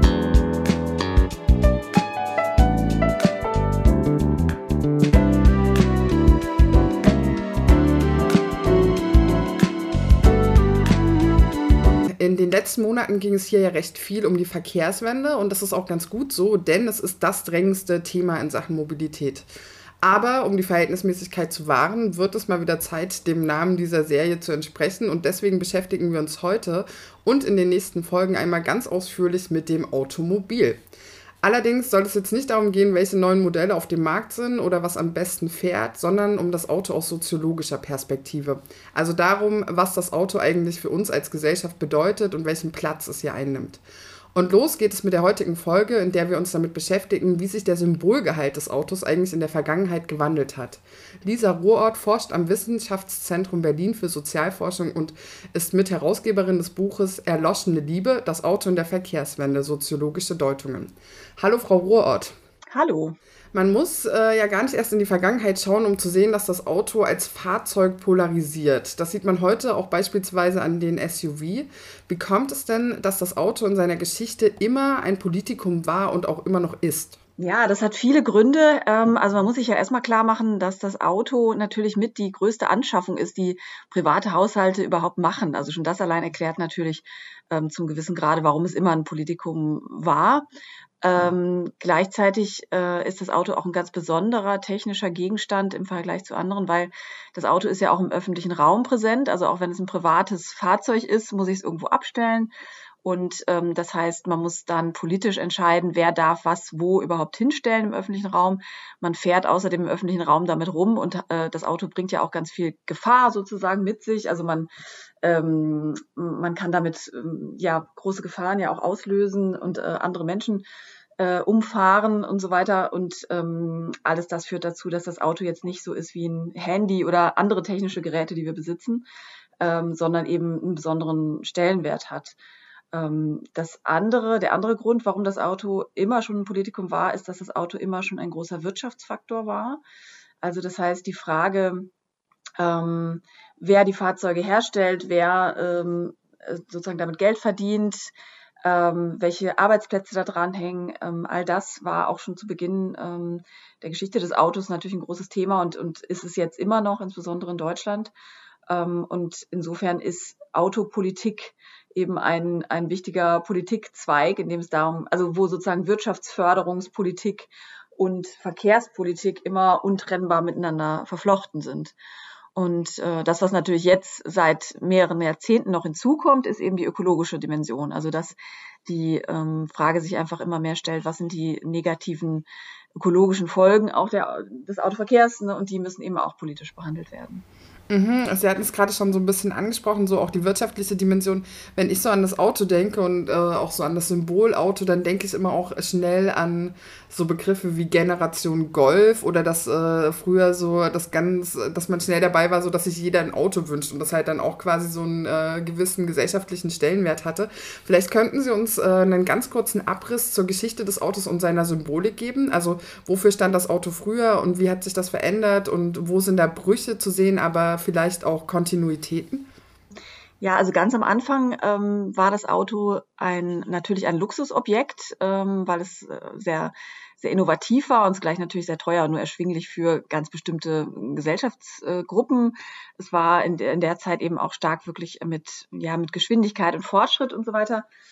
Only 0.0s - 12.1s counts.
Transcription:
Already playing: upright piano C5
0.02 fingered electric bass E2, string section E3 D4 G#4, upright piano F#3 G#3 D4, kick, closed hi-hat, shaker
0.22 shaker
0.34 kick, closed hi-hat, shaker
0.53 closed hi-hat, shaker
0.66 finger snap, snare, closed hi-hat, shaker
0.86 shaker
0.98 fingered electric bass F#2, closed hi-hat
1.17 kick, closed hi-hat, shaker
1.31 muted fingered electric bass stroke, closed hi-hat, shaker
1.48 fingered electric bass B1, kick, shaker
1.62 upright piano D5, kick, closed hi-hat, shaker
1.82 shaker
1.94 upright piano G#5, finger snap, snare, closed hi-hat, shaker
2.13 upright piano F#5, shaker
2.26 open hi-hat, shaker
2.38 upright piano E5
2.44 closed hi-hat, shaker
2.58 fingered electric bass A1, upright piano G3 B3 D4 F#5, string section A3 G4 B4 D5, kick, closed hi-hat, shaker
2.78 shaker
2.90 closed hi-hat, shaker
3.02 upright piano E5
3.09 closed hi-hat, shaker
3.20 upright piano D5, finger snap, closed hi-hat, shaker
3.25 snare
3.41 upright piano A4, muted fingered electric bass stroke, shaker
3.54 fingered electric bass G1, closed hi-hat
3.72 closed hi-hat, shaker
3.85 fingered electric bass D2, string section D3 C4, upright piano G3 C4 E4, kick, shaker
4.03 fingered electric bass D3, shaker
4.19 fingered electric bass D2, shaker
4.38 fingered electric bass E2, shaker
4.49 finger snap, muted fingered electric bass stroke, shaker
4.69 fingered electric bass D2, shaker
4.81 fingered electric bass D3, shaker
5.00 snare, shaker
5.13 fingered electric bass C2, upright piano G3 B3 C4 D4 E4, analog synth lead D4, string section E4 D5 B5, kick, ride, shaker
5.33 shaker
5.45 analog synth lead G4, kick, ride, shaker
5.65 shaker
5.76 analog synth lead F#4, finger snap, snare, ride, shaker
5.96 shaker
6.09 fingered electric bass D2, analog synth lead E4, ride, shaker
6.28 kick, shaker
6.41 muted fingered electric bass stroke, ride, shaker
6.58 fingered electric bass G1, kick, shaker
6.72 upright piano G3 B3 C4 D4 F#4, kick, ride, shaker
6.91 ride, shaker
7.04 fingered electric bass C#2, upright piano G3 A#3 C#4 E4 D#5, string section E4 C#5 A#5, finger snap, snare, ride, shaker
7.23 shaker
7.37 muted fingered electric bass stroke, ride
7.54 fingered electric bass C2, shaker
7.68 fingered electric bass D2, upright piano F#3 A3 C4 D4 E4, analog synth lead D4, string section E5 F#5 C6, kick, ride, shaker
7.87 shaker
8.00 analog synth lead G4, ride, shaker
8.18 upright piano E3 A3 C4 D4 E4, shaker
8.30 finger snap, ride, shaker
8.35 snare
8.51 muted fingered electric bass stroke, shaker
8.64 fingered electric bass A1, upright piano F3 A3 C4 D4 E4, analog synth lead F#4, ride, shaker
8.71 upright piano F#3
8.82 shaker
8.96 analog synth lead E4, muted fingered electric bass stroke, ride, shaker
9.14 fingered electric bass A1, kick, shaker
9.27 upright piano F#3 A3 C4 D4 E4, ride, shaker
9.46 ride, shaker
9.60 finger snap, snare, ride, shaker
9.79 shaker
9.92 fingered electric bass F#1, open hi-hat, ride
10.10 kick, shaker
10.23 fingered electric bass G1, upright piano G3 A3 A#3 D4 F#4, string section A4 F#5 B5, analog synth lead A4, kick, hi-hat pedal, ride, shaker
10.31 upright piano B3
10.43 shaker
10.56 analog synth lead G4, kick, ride, shaker
10.75 ride, shaker
10.84 analog synth lead D#4, finger snap, shaker
10.89 analog synth lead E4, snare, ride
11.07 shaker
11.15 analog synth lead D#4
11.20 fingered electric bass A1, analog synth lead E4, ride, shaker
11.38 kick, shaker
11.52 analog synth lead D4, muted fingered electric bass stroke, ride, shaker
11.69 fingered electric bass D2, kick, shaker
11.83 upright piano G3 A3 B3 D4 F#4, kick, ride, shaker
12.04 shaker

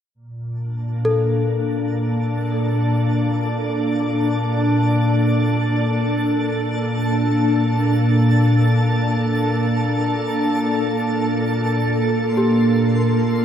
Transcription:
0.14 ambient pad A#2, synth texture A5
0.46 ambient pad D4
0.63 ambient pad A#3
1.05 celesta A4
1.85 ambient pad A4
11.95 synth drone A#3, synth texture C6
12.37 celesta G4

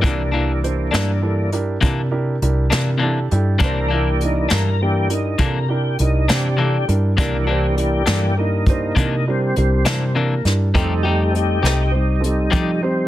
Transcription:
0.01 fingered electric bass C2, clean electric guitar C3 E3 A#3 D4, tonewheel organ E3 A#3 D4, kick, closed hi-hat
0.05 grand piano D4 E4 G4 A#4
0.32 clean electric guitar E3 A#3 D4, grand piano D4 E4 G4 A#4
0.64 grand piano D4 E4 G4 C5, closed hi-hat
0.91 fingered electric bass G2, clean electric guitar E3 A#3 D4, grand piano D4 E4 G4 A#4, snare, closed hi-hat
1.22 tonewheel organ E3 A#3 D4, grand piano D4 E4 G4 A4
1.52 grand piano D4 E4 G4 A#4, closed hi-hat
1.81 clean electric guitar C3 E3 A#3 D4, fingered electric bass C3, grand piano D4 E4 G4 A#4, kick, closed hi-hat
2.11 grand piano D4 E4 G4 A#4
2.42 fingered electric bass C2, grand piano D4 E4 G4 A#4, closed hi-hat
2.70 fingered electric bass C3, clean electric guitar E3 A#3 D4, grand piano D4 E4 G4 A#4, snare, closed hi-hat
2.98 clean electric guitar C3 E3 A#3 D4
3.02 grand piano D4 E4 G4 A4 A5
3.31 fingered electric bass G2, grand piano D4 E4 G4 A4 G5, closed hi-hat
3.59 fingered electric bass C2, clean electric guitar C3 E3 A#3 D4, grand piano D4, kick, closed hi-hat
3.63 tonewheel organ E3 A#3 D4 A#4, grand piano E4 G4 C5
3.88 clean electric guitar E3 A#3 D4, grand piano E4
3.93 grand piano D4 G4 A#4, tonewheel organ G4
4.21 grand piano D4 E4 G4 A#4, tonewheel organ D#4, closed hi-hat
4.49 fingered electric bass G2, clean electric guitar E3 A#3 D4, grand piano D4 E4 G4 A#4, snare, closed hi-hat
4.54 tonewheel organ A#4
4.81 tonewheel organ E3 A#3 D4 G4, grand piano D4 E4 G4 A#4
5.09 grand piano D4 E4 G4 A#4, tonewheel organ D#4, closed hi-hat
5.38 clean electric guitar C3 E3 A#3 D4, fingered electric bass C3, grand piano D4 E4 G4 A4, tonewheel organ A#4, kick, closed hi-hat
5.68 grand piano D4 E4 G4 A#4, tonewheel organ G4
5.99 fingered electric bass C2, grand piano D4 E4 G4 A#4, tonewheel organ D#4, closed hi-hat
6.28 fingered electric bass C3, clean electric guitar E3 A#3 D4, grand piano D4 E4 G4 C5, tonewheel organ D4 G4, snare, closed hi-hat
6.57 clean electric guitar C3 E3 A#3 D4, grand piano D4 E4 G4 A4
6.88 fingered electric bass G2, grand piano D4 E4 G4 A#4, closed hi-hat
7.16 fingered electric bass C2, clean electric guitar C3 E3 A#3 D4, tonewheel organ E3 A#3 D4, grand piano D4 E4 G4 A#4, kick, closed hi-hat
7.44 clean electric guitar A#3 D4, tonewheel organ F#4 G4
7.49 clean electric guitar E3, tonewheel organ D4, grand piano D4 E4 G4 C5
7.76 tonewheel organ D4 G4, grand piano D4 E4 G4 A#4, closed hi-hat
8.06 fingered electric bass G2, tonewheel organ E3 A#3 D4 G4, clean electric guitar E3 A#3 D4, grand piano D4 E4 G4, snare, closed hi-hat
8.10 grand piano A4
8.38 tonewheel organ A#3 D#4, grand piano D4 E4 G4 A#4
8.66 tonewheel organ A#3 D#4, grand piano D4 E4 G4 C5, kick, closed hi-hat
8.95 clean electric guitar C3 E3 A#3 D4, fingered electric bass C3, tonewheel organ A#3 D#4, grand piano D4 E4 G4 A#4, kick, closed hi-hat
9.27 tonewheel organ G3 C4, grand piano D4 E4 G4 A#4
9.56 fingered electric bass C2, tonewheel organ G3 C4, grand piano D4 E4 G4 A#4, closed hi-hat
9.85 fingered electric bass C3, clean electric guitar E3 A#3 D4, tonewheel organ G3 C4, grand piano D4 E4 G4 A#4, snare, closed hi-hat
10.14 clean electric guitar C3 E3 A#3 D4, tonewheel organ A#3, grand piano D4 E4 G4 A#4
10.45 fingered electric bass G2, grand piano D4 E4 G4 A#4, snare, closed hi-hat
10.74 clean electric guitar F3 A3 D#4 G4, tonewheel organ G3 A3 D#4, grand piano C4 D#4 G4 A4, kick, closed hi-hat
11.03 clean electric guitar A3 D#4 G4, grand piano C4 D#4 G4 A4, tonewheel organ D#4 F#4
11.07 tonewheel organ G4
11.31 grand piano C4 D#4 G4 A4
11.35 tonewheel organ D#4 G4, closed hi-hat
11.61 fingered electric bass C2, clean electric guitar A3 D#4 G4, grand piano C4 D#4 G4 A4
11.65 tonewheel organ D#4 G4, snare, closed hi-hat
11.91 grand piano C4 D#4 G4 C5
11.95 tonewheel organ G3 D#4
12.20 grand piano C4 D#4 G4 A4
12.24 tonewheel organ G3 D#4, closed hi-hat
12.51 clean electric guitar F3 A3 D#4 G4, fingered electric bass F3, tonewheel organ G3 D#4, grand piano C4 D#4 A4, kick, closed hi-hat
12.82 tonewheel organ G3 C4, grand piano C4 D#4 G4 C5

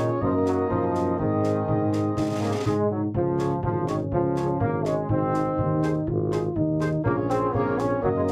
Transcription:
Already playing: tuba A#2, euphonium C#4, french horn section C#4 F4 G#4, trumpet section C#5
0.21 tuba F#2, trombone section F3, euphonium A#3, french horn section C#4 D#4 A#4, trumpet section D#5, concert bass drum
0.45 trombone section F#3, snare
0.68 tuba F#2, trombone section F3, concert bass drum
0.95 snare
1.18 tuba G#2, trombone section D#3, french horn section C4 G#4, euphonium C4, trumpet section D#5, concert bass drum
1.44 snare
1.68 tuba G#2, euphonium D#4, concert bass drum
1.93 snare
2.17 tuba G#2, euphonium D#4, concert bass drum, snare
2.40 trombone section A#3, euphonium C#4
2.65 tuba G#2, trombone section G#3, french horn section C4 G#4, euphonium D#4, trumpet section D#5, concert bass drum, snare
2.91 trombone section F#3
3.14 tuba C#2, trombone section F3, concert bass drum
3.38 french horn section C#4 G#4, trumpet section C#5, snare
3.63 tuba G#1, trombone section F3, euphonium C#4, concert bass drum
3.87 trombone section D#3, french horn section C#4 G#4, trumpet section C#5, snare
4.12 tuba C#2, trombone section F3, concert bass drum
4.36 french horn section C#4 G#4, trumpet section C#5, snare
4.60 tuba G#1, trombone section A#3, concert bass drum
4.84 trombone section G#3, french horn section C#4 G#4, trumpet section C#5, snare
5.09 tuba G#1, trombone section C4, euphonium D#4, concert bass drum
5.34 french horn section D#4 G#4, trumpet section C5, snare
5.58 tuba D#2, concert bass drum
5.83 french horn section D#4 G#4, trumpet section C5, snare
6.07 tuba G#1, euphonium F4, concert bass drum
6.31 french horn section D#4 G#4, trumpet section C5, snare
6.56 tuba D#2, euphonium D#4, concert bass drum
6.81 french horn section D#4 G#4, trumpet section C5, snare
7.04 tuba A#1, trombone section A#3, french horn section C#4 F4 G#4, euphonium C#4, trumpet section C#5, concert bass drum
7.29 trombone section C4, snare
7.53 tuba A#1, trombone section A#3, euphonium C4, french horn section C#4 F4 G#4, trumpet section C#5, concert bass drum
7.78 trombone section C#4, snare
8.02 tuba F#2, trombone section F#3, euphonium A#3, french horn section C#4 D#4 A#4, trumpet section D#5, concert bass drum
8.15 trombone section G#3
8.28 trombone section F#3, snare

